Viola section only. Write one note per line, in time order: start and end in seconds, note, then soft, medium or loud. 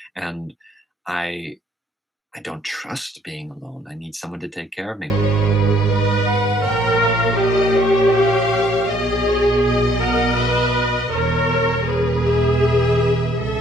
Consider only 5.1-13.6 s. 5.10 5.85 G#4 medium
5.85 6.63 B4 loud
6.62 7.36 A#4 loud
7.37 8.89 G4 loud
8.88 9.99 G#4 loud
9.99 10.36 A#4 loud
10.36 11.11 B4 loud
11.10 11.85 A#4 loud
11.86 13.40 G#4 loud
13.40 13.60 A4 loud